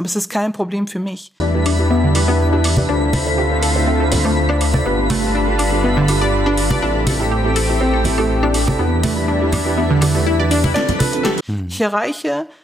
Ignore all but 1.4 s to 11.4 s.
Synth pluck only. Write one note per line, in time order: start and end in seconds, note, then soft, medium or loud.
1.41 1.50 D4 medium
1.66 1.78 D4 medium
1.90 2.03 B3 medium
2.03 2.11 D3 medium
2.28 2.33 B3 loud
2.53 2.64 D4 loud
2.77 2.82 D4 medium
2.89 3.01 D4 loud
3.13 3.18 A4 medium
3.38 3.46 G4 medium
3.63 3.75 A4 medium
3.87 4.00 C4 medium
4.00 4.08 A4 medium
4.25 4.29 A3 medium
4.49 4.57 D4 loud
4.74 4.85 D5 medium
4.86 4.98 B3 medium
5.10 5.19 A3 loud
5.35 5.43 D4 medium
5.59 5.72 D4 medium
5.84 5.96 B3 medium
5.97 6.04 D3 loud
6.21 6.29 D5 loud
6.46 6.51 D4 loud
6.71 6.82 D5 loud
6.82 6.95 D4 loud
7.07 7.12 A4 medium
7.31 7.40 G4 medium
7.56 7.68 A4 loud
7.81 7.93 C4 medium
7.94 8.01 A4 medium
8.18 8.23 A3 loud
8.43 8.50 D4 loud
8.67 8.78 D5 medium
8.79 8.91 B3 medium
9.04 9.12 A3 medium
9.28 9.37 D4 medium
9.53 9.65 D4 medium
9.77 9.90 B3 medium
9.90 9.98 D3 medium
10.02 10.07 D3 loud
10.15 10.22 A3 medium
10.27 10.35 E4 loud
10.39 10.47 D5 loud
10.51 10.56 D4 loud
10.64 10.75 E4 loud
10.76 10.88 D4 loud
11.00 11.05 A4 medium
11.25 11.33 G4 medium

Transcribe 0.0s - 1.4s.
Aber es ist kein Problem für mich.